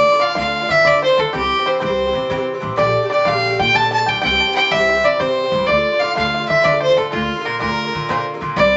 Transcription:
Already playing: D4 F4 D5
0.00 D3
0.12 D3 D4 F4
0.19 A2 D3 D4 F4 F5
0.35 D2 A2 D3 D4 F4 F5
0.45 D3 D4 F4
0.61 D3 D4 F4
0.68 A2 D3 D4 F4 E5
0.84 A2 D3 D4 F4 D5
0.93 D3 D4 F4
1.02 C5
1.09 D3 D4 F4
1.17 A2 D3 D4 F4 A4
1.32 C2 G2 E3 C4 G4
1.41 E3 C4 G4
1.58 E3 C4 G4
1.65 G2 E3 C4 G4 C5
1.80 C2 G2 E3 C4 G4 C5
1.84 C5
1.89 E3 C4 G4
2.06 E3 C4 G4
2.13 G2 C3 E3 C4 G4
2.30 G2 C3 E3 C4 G4
2.37 E3 C4 G4
2.54 E3 C4 G4
2.60 A1 G2 E3 C4 G4
2.76 A#1 A#2 D3 A3 G4 D5
2.86 D3 A3 G4
3.03 D3 A3 G4
3.10 A#2 D3 A3 D5
3.14 G4
3.25 A#1 A#2 D3 A3 G4 F5
3.34 D3 A3 G4
3.50 D3 A3 G4
3.58 A#2 D3 A3 G4 G5
3.73 A#2 D3 A3 G4 A5
3.82 D3 A3 G4
3.91 A5
3.99 D3 A3 G4
4.06 B1 A#2 D3 A3 G4 G5
4.21 C2 G2 E3 C4 G4 G5
4.31 E3 C4 G4
4.40 A5
4.47 E3 C4 G4
4.54 G2 E3 C4 G4 G5
4.70 C2 G2 E3 C4 G4 E5
4.78 E3 C4 G4
4.89 E5
4.95 E3 C4 G4
5.02 G2 C3 E3 C4 G4 D5
5.19 G2 C3 E3 C4 G4 C5
5.28 E3 C4 G4
5.44 E3 C4 G4
5.52 C2 G2 E3 C4 G4
5.67 D2 A2 D3 A3 F4 D5
5.76 D3 A3 F4
5.92 D3 A3 F4
6.00 A2 D3 A3 F4 F5
6.15 D2 A2 D3 A3 F4 F5
6.23 D3 A3 F4
6.34 F5
6.40 D3 A3 F4
6.46 A2 D3 A3 F4 E5
6.62 A2 D3 A3 F4 D5
6.72 D3 A3 F4
6.80 C5
6.89 D3 A3 F4
6.97 A2 D3 A3 F4 A4
7.12 D2 A#2 D3 A#3 F4
7.22 D3 A#3 F4
7.38 D3 A#3 F4
7.45 A#2 D3 A#3 F4 A#4
7.59 D2 A#2 D3 A#3 F4 A#4
7.69 D3 A#3 F4
7.85 D3 A#3 F4
7.93 A#2 D3 A#3 F4
8.09 A#2 D3 A#3 F4 C5
8.17 D3 A#3 F4
8.34 D3 A#3 F4
8.40 A#2 D3 A#3 F4
8.56 C2 G2 E3 C4 E4 D5
8.67 E3 C4

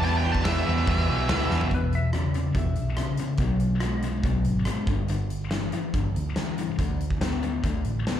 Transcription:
Already playing: E2
0.02 E2 B2 E3 G3 B3 E4 A5, open hi-hat
0.17 G5
0.24 E2 B2 E3 G3 B3 E4
0.32 A5, kick
0.44 E2 B2 E3 G3 B3 E5, snare, open hi-hat
0.48 E4
0.65 E2 B2 E3 G3 B3
0.69 E4
0.87 E2 B2 E3 G3 B3 E4, kick, open hi-hat
1.09 B1 E2 B2 E3 G3 B3 E4
1.29 D2 E2 B2 E3 G3 B3 E4, snare, open hi-hat
1.50 E2 B2 E3 G3 B3 E4, snare
1.61 floor tom
1.71 E2 B2 B4, kick, closed hi-hat
1.92 E5, closed hi-hat
2.13 E2 C#3 D5, cross-stick, closed hi-hat
2.34 E2 C#3, closed hi-hat
2.55 E2 B2 E5, kick, closed hi-hat
2.75 B1, closed hi-hat
2.97 E2 C#3, cross-stick, closed hi-hat
3.17 E2 C#3, closed hi-hat
3.37 B1 B2 F#3, kick, closed hi-hat
3.60 closed hi-hat
3.80 B2 G#3, cross-stick, closed hi-hat
4.02 B2 G#3, closed hi-hat
4.23 B1 B2 F#3, kick, closed hi-hat
4.44 G#1, closed hi-hat
4.65 B2 G#3, cross-stick, closed hi-hat
4.87 G1 G2 D3, kick, closed hi-hat
5.08 G2 D3, closed hi-hat
5.30 closed hi-hat
5.51 G2 E3, snare, closed hi-hat
5.72 G2 E3, closed hi-hat
5.93 G1 G2 D3, kick, closed hi-hat
6.16 D2, closed hi-hat
6.36 G2 E3, snare, closed hi-hat
6.58 G2 E3, closed hi-hat
6.79 D2 D3 A3, kick, closed hi-hat
7.00 closed hi-hat
7.10 kick
7.21 D3 B3, snare, closed hi-hat
7.43 D3 B3, closed hi-hat
7.64 D2 D3 A3, kick, closed hi-hat
7.84 A1, closed hi-hat
8.07 D3 B3, snare, closed hi-hat

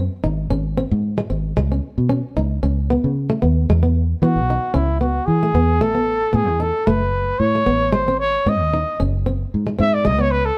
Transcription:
Already playing: C4
0.24 G#1 D#4
0.50 G#1 C#4
0.78 C4
0.91 G#2
1.18 G#3
1.30 G#1 C4
1.57 C#2 G#3
1.72 C#4
1.98 B2
2.09 C#4
2.36 C#2 D#4
2.63 C#2 C#4
2.90 B3
3.04 C#3
3.30 A3
3.42 D#2 B3
3.70 E2 G#3
3.83 B3
4.22 E3 B3 F#4
4.36 B1
4.50 D#4
4.74 C#2 C#4 E4
5.00 B3 F#4
5.26 E3 G#4
5.43 A3
5.54 E2 B3
5.81 A1 A3 A4
5.95 B3
6.33 A2 B3 G#4
6.48 E2
6.60 D#4 A4
6.87 F#1 A3 B4
7.39 A2 C#5
7.55 A3
7.66 A1 B3
7.92 G#1 G#3 C5
8.08 C4
8.19 C#5
8.46 G#2 C4 D#5
8.61 D#2
8.74 D#4
9.00 F#1 C#4
9.26 C4
9.54 G#2
9.67 G#3
9.79 G#2 C4 E5
9.94 D5
10.05 C#2 G#3 D#5
10.19 B3 C#5
10.31 B4
10.46 A4

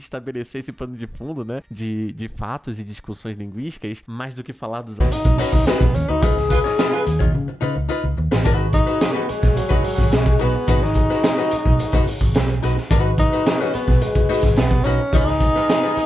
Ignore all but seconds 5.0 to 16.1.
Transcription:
Already playing: B3
5.11 D#4, muted hollow-body jazz guitar stroke, muted fingered electric bass stroke, closed hi-hat
5.24 B1, muted hollow-body jazz guitar stroke, kick, closed hi-hat
5.38 C#4 D#4 F#4 B4, open hi-hat
5.53 C#2 D#4, muted hollow-body jazz guitar stroke, kick, snare
5.66 B3 D#4 F#4 B4, snare, closed hi-hat
5.81 B1, kick, closed hi-hat
5.94 D#2 C#4, muted hollow-body jazz guitar stroke, closed hi-hat
6.08 D2 D#4 F#4 B4
6.23 C#2 D#4 F4 G#4 B4, kick, closed hi-hat
6.37 muted hollow-body jazz guitar stroke, snare
6.49 G#3 F4 B4, muted hollow-body jazz guitar stroke, kick, closed hi-hat
6.64 D#4 F4 C#5, snare
6.78 D#4 F4 B4, snare, closed hi-hat
6.93 G#3 F4 B4
7.06 D#2, muted hollow-body jazz guitar stroke, closed hi-hat
7.19 D#4 F4 C#5, kick
7.34 C#3, muted hollow-body jazz guitar stroke
7.48 muted hollow-body jazz guitar stroke
7.61 C#3 D#4 F4 B4
7.76 C#2, muted hollow-body jazz guitar stroke
7.89 D#4 F4 B4
8.04 C#2
8.17 D#2, muted hollow-body jazz guitar stroke
8.31 A1 D#4 F4 B4, snare
8.44 G#1 G#3 D#4 F#4 B4 C#5, kick, closed hi-hat
8.73 D#4, muted hollow-body jazz guitar stroke, kick, closed hi-hat
8.87 D#4 F#4 B4
9.01 muted hollow-body jazz guitar stroke, snare, closed hi-hat
9.12 A#3 B3 D#4 F#4 B4
9.28 G#3, muted hollow-body jazz guitar stroke, muted fingered electric bass stroke, closed hi-hat
9.42 B1, muted hollow-body jazz guitar stroke, kick, snare
9.56 F#3, muted hollow-body jazz guitar stroke, closed hi-hat
9.69 F#1 D#4 F#4 B4, kick, closed hi-hat
9.83 muted hollow-body jazz guitar stroke, open hi-hat
9.97 G#1, muted hollow-body jazz guitar stroke, kick, snare
10.12 B1 G#3, muted hollow-body jazz guitar stroke, snare, closed hi-hat
10.26 muted hollow-body jazz guitar stroke, kick, closed hi-hat
10.39 B1 B3 D#4 F#4 B4, closed hi-hat
10.54 muted hollow-body jazz guitar stroke
10.68 G#1 D#4 F#4 B4, kick, closed hi-hat
10.82 D#4, snare
10.94 muted hollow-body jazz guitar stroke, kick, closed hi-hat
11.10 D#4 F#4 B4, snare
11.23 muted hollow-body jazz guitar stroke, snare, closed hi-hat
11.38 D#4 F#4 B4
11.51 muted hollow-body jazz guitar stroke, muted fingered electric bass stroke, closed hi-hat
11.66 B1, muted hollow-body jazz guitar stroke, kick
11.79 muted hollow-body jazz guitar stroke, closed hi-hat
11.92 F#1 D#4 F#4 B4, kick, snare, closed hi-hat
12.06 muted hollow-body jazz guitar stroke, open hi-hat
12.21 G#1, muted hollow-body jazz guitar stroke, kick
12.35 B1, muted hollow-body jazz guitar stroke, snare, closed hi-hat
12.49 muted hollow-body jazz guitar stroke, closed hi-hat
12.63 B1 D#4 F#4 B4, snare, closed hi-hat
12.77 muted hollow-body jazz guitar stroke, snare
12.90 G#1 G#3 D#4 F#4 B4, kick, closed hi-hat
13.18 D#4, muted hollow-body jazz guitar stroke, kick, closed hi-hat
13.33 D#4 F#4 B4
13.46 muted hollow-body jazz guitar stroke, snare, closed hi-hat
13.60 C#4 D#4 F#4 B4
13.74 B3, muted hollow-body jazz guitar stroke, muted fingered electric bass stroke, closed hi-hat
13.88 B1, muted hollow-body jazz guitar stroke, kick, snare
14.01 G#3, muted hollow-body jazz guitar stroke, closed hi-hat
14.15 F#1, muted hollow-body jazz guitar stroke, kick, closed hi-hat
14.29 D#4 F#4 B4, open hi-hat
14.43 G#1, muted hollow-body jazz guitar stroke, kick, snare
14.56 B1 B3, muted hollow-body jazz guitar stroke, snare, closed hi-hat
14.71 muted hollow-body jazz guitar stroke, kick
14.84 B1 C#4 D#4 F#4 B4, closed hi-hat
15.00 muted hollow-body jazz guitar stroke
15.12 C#2 B3 D#4 F4 G#4 B4 D#5, kick, closed hi-hat
15.25 D#4, snare
15.40 muted hollow-body jazz guitar stroke, kick, closed hi-hat
15.56 D#4 F4 B4, snare
15.69 snare, closed hi-hat
15.83 D#4 F4 B4
15.97 muted hollow-body jazz guitar stroke, muted fingered electric bass stroke, closed hi-hat

